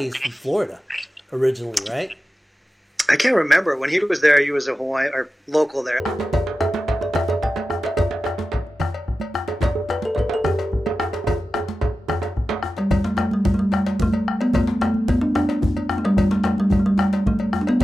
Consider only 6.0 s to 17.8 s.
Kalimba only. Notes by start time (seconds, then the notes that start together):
Already playing: B4
6.33 D5
6.61 E5
6.89 E5
7.02 D5
7.16 E5
7.30 D5
7.43 G5
7.86 E5
7.99 D5
9.64 D5
9.91 B4
10.05 A4
10.15 D5
10.19 B4
10.34 A4
10.46 G4
12.78 G3
13.05 A3
13.19 A3
13.33 G3
13.54 A3
13.59 G3
14.02 A3
14.41 B3
14.54 A3
14.81 A3
15.09 B3
15.21 D4
15.35 D4
15.98 A3
16.05 G3
16.31 A3
16.45 A3
16.60 G3
16.79 A3
16.86 G3
17.27 A3
17.61 D4
17.69 B3